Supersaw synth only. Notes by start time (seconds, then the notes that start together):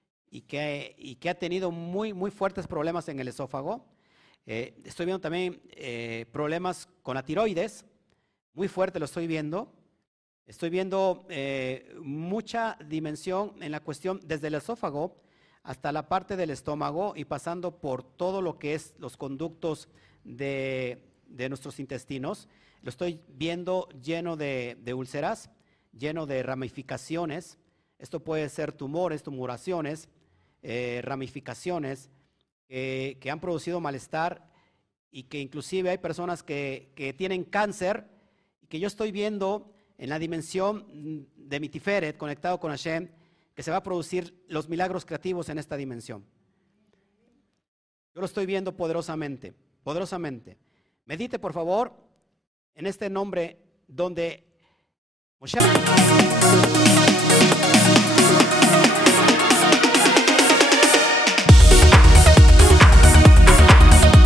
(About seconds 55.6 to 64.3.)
55.64 D#4
55.75 D#4
55.87 F#4 A#4
55.98 D#4
56.08 D#4
56.20 F#4 D#5
56.31 D#4
56.41 C#5 F5
56.53 D#4
56.64 D#4
56.75 F#4 D#5
56.86 D#4
56.97 D#4
57.08 F#4 D#5
57.19 D#4
57.30 A#4 C#5
57.41 D#4
57.52 D#4
57.63 C#5 F5
57.74 D#4
57.85 D#4
57.96 F#4 D#5
58.07 D#4
58.18 C#5 F5
58.29 D#4
58.40 D#4
58.51 F#4 D#5
58.62 D#4
58.73 D#4
58.84 F#4 D#5
58.95 D#4
59.06 A#4 C#5
59.17 D#4
59.28 D#4
59.39 C#5 F5
59.50 D#4
59.61 D#4
59.72 D#5 F#5
59.83 A#4
59.94 F5 G#5
60.06 A#4
60.17 A#4
60.28 D#5 F#5
60.39 A#4
60.50 A#4
60.60 F5 G#5
60.72 A#4
60.83 F#5 A#5
60.94 A#4
61.49 F#4 A#4
61.60 D#4
61.71 F#4 A#4
61.82 D#4
61.93 D#4
62.04 F#4 A#4
62.15 D#4
62.26 D#4
62.37 F#4 A#4
62.48 D#4
62.59 F4 G#4
62.70 D#4
62.81 D#4
62.92 F#4 A#4
63.03 D#4
63.14 D#4
63.25 F#4 D#5
63.36 D#4
63.47 C#5 F5
63.59 D#4
63.70 D#4
63.80 F#4 D#5
63.91 D#4
64.02 D#4
64.14 F#4 D#5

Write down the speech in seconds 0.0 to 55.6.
y que, y que ha tenido muy, muy fuertes problemas en el esófago. Eh, estoy viendo también eh, problemas con la tiroides. Muy fuerte lo estoy viendo. Estoy viendo eh, mucha dimensión en la cuestión desde el esófago hasta la parte del estómago y pasando por todo lo que es los conductos de, nuestros intestinos. Lo estoy viendo lleno de, úlceras, lleno de ramificaciones. Esto puede ser tumores, tumoraciones, eh, ramificaciones que han producido malestar y que inclusive hay personas que, que tienen cáncer y que yo estoy viendo en la dimensión de Mitiferet, conectado con Hashem, que se va a producir los milagros creativos en esta dimensión. Yo lo estoy viendo poderosamente, poderosamente. Medite, por favor, en este nombre donde Moshe